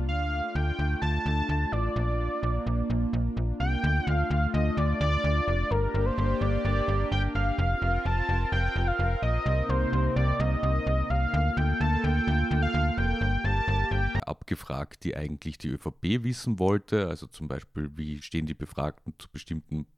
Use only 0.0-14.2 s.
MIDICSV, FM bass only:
0, 0, Header, 1, 2, 480
1, 0, Start_track
1, 0, Tempo, 468750
1, 87, Time_signature, 4, 2, 24, 8
1, 14539, End_track
2, 0, Start_track
2, 0, Title_t, "FM bass"
2, 0, Program_c, 0, 39
2, 87, Note_on_c, 0, 38, 101
2, 423, Note_off_c, 0, 38, 0
2, 566, Note_on_c, 0, 38, 100
2, 735, Note_off_c, 0, 38, 0
2, 808, Note_on_c, 0, 38, 96
2, 976, Note_off_c, 0, 38, 0
2, 1046, Note_on_c, 0, 38, 100
2, 1214, Note_off_c, 0, 38, 0
2, 1287, Note_on_c, 0, 38, 102
2, 1455, Note_off_c, 0, 38, 0
2, 1526, Note_on_c, 0, 38, 106
2, 1695, Note_off_c, 0, 38, 0
2, 1768, Note_on_c, 0, 33, 95
2, 1936, Note_off_c, 0, 33, 0
2, 2007, Note_on_c, 0, 34, 106
2, 2343, Note_off_c, 0, 34, 0
2, 2488, Note_on_c, 0, 34, 100
2, 2655, Note_off_c, 0, 34, 0
2, 2729, Note_on_c, 0, 34, 103
2, 2896, Note_off_c, 0, 34, 0
2, 2968, Note_on_c, 0, 34, 105
2, 3136, Note_off_c, 0, 34, 0
2, 3207, Note_on_c, 0, 34, 105
2, 3375, Note_off_c, 0, 34, 0
2, 3449, Note_on_c, 0, 34, 97
2, 3616, Note_off_c, 0, 34, 0
2, 3688, Note_on_c, 0, 36, 90
2, 3856, Note_off_c, 0, 36, 0
2, 3929, Note_on_c, 0, 38, 114
2, 4096, Note_off_c, 0, 38, 0
2, 4168, Note_on_c, 0, 38, 109
2, 4336, Note_off_c, 0, 38, 0
2, 4408, Note_on_c, 0, 38, 107
2, 4576, Note_off_c, 0, 38, 0
2, 4649, Note_on_c, 0, 38, 106
2, 4816, Note_off_c, 0, 38, 0
2, 4888, Note_on_c, 0, 38, 108
2, 5055, Note_off_c, 0, 38, 0
2, 5127, Note_on_c, 0, 38, 113
2, 5295, Note_off_c, 0, 38, 0
2, 5368, Note_on_c, 0, 38, 103
2, 5536, Note_off_c, 0, 38, 0
2, 5608, Note_on_c, 0, 29, 99
2, 5776, Note_off_c, 0, 29, 0
2, 5849, Note_on_c, 0, 31, 106
2, 6016, Note_off_c, 0, 31, 0
2, 6087, Note_on_c, 0, 31, 107
2, 6255, Note_off_c, 0, 31, 0
2, 6328, Note_on_c, 0, 31, 108
2, 6496, Note_off_c, 0, 31, 0
2, 6566, Note_on_c, 0, 31, 107
2, 6734, Note_off_c, 0, 31, 0
2, 6808, Note_on_c, 0, 31, 108
2, 6976, Note_off_c, 0, 31, 0
2, 7046, Note_on_c, 0, 31, 105
2, 7215, Note_off_c, 0, 31, 0
2, 7287, Note_on_c, 0, 31, 105
2, 7455, Note_off_c, 0, 31, 0
2, 7527, Note_on_c, 0, 31, 91
2, 7695, Note_off_c, 0, 31, 0
2, 7766, Note_on_c, 0, 29, 116
2, 7935, Note_off_c, 0, 29, 0
2, 8007, Note_on_c, 0, 29, 100
2, 8175, Note_off_c, 0, 29, 0
2, 8248, Note_on_c, 0, 29, 103
2, 8416, Note_off_c, 0, 29, 0
2, 8488, Note_on_c, 0, 29, 104
2, 8656, Note_off_c, 0, 29, 0
2, 8727, Note_on_c, 0, 29, 108
2, 8895, Note_off_c, 0, 29, 0
2, 8967, Note_on_c, 0, 29, 103
2, 9135, Note_off_c, 0, 29, 0
2, 9208, Note_on_c, 0, 29, 109
2, 9376, Note_off_c, 0, 29, 0
2, 9446, Note_on_c, 0, 34, 96
2, 9615, Note_off_c, 0, 34, 0
2, 9685, Note_on_c, 0, 36, 107
2, 9854, Note_off_c, 0, 36, 0
2, 9925, Note_on_c, 0, 36, 105
2, 10094, Note_off_c, 0, 36, 0
2, 10166, Note_on_c, 0, 36, 99
2, 10335, Note_off_c, 0, 36, 0
2, 10407, Note_on_c, 0, 36, 104
2, 10575, Note_off_c, 0, 36, 0
2, 10647, Note_on_c, 0, 36, 118
2, 10815, Note_off_c, 0, 36, 0
2, 10886, Note_on_c, 0, 36, 102
2, 11054, Note_off_c, 0, 36, 0
2, 11126, Note_on_c, 0, 36, 98
2, 11295, Note_off_c, 0, 36, 0
2, 11368, Note_on_c, 0, 36, 87
2, 11536, Note_off_c, 0, 36, 0
2, 11608, Note_on_c, 0, 38, 110
2, 11776, Note_off_c, 0, 38, 0
2, 11847, Note_on_c, 0, 38, 107
2, 12015, Note_off_c, 0, 38, 0
2, 12088, Note_on_c, 0, 38, 107
2, 12256, Note_off_c, 0, 38, 0
2, 12329, Note_on_c, 0, 38, 106
2, 12496, Note_off_c, 0, 38, 0
2, 12569, Note_on_c, 0, 38, 106
2, 12736, Note_off_c, 0, 38, 0
2, 12809, Note_on_c, 0, 38, 112
2, 12977, Note_off_c, 0, 38, 0
2, 13048, Note_on_c, 0, 38, 104
2, 13216, Note_off_c, 0, 38, 0
2, 13288, Note_on_c, 0, 29, 102
2, 13456, Note_off_c, 0, 29, 0
2, 13527, Note_on_c, 0, 31, 106
2, 13695, Note_off_c, 0, 31, 0
2, 13767, Note_on_c, 0, 31, 106
2, 13935, Note_off_c, 0, 31, 0
2, 14005, Note_on_c, 0, 31, 111
2, 14174, Note_off_c, 0, 31, 0
2, 14247, Note_on_c, 0, 31, 101
2, 14415, Note_off_c, 0, 31, 0
2, 14488, Note_on_c, 0, 31, 106
2, 14539, Note_off_c, 0, 31, 0
2, 14539, End_track
0, 0, End_of_file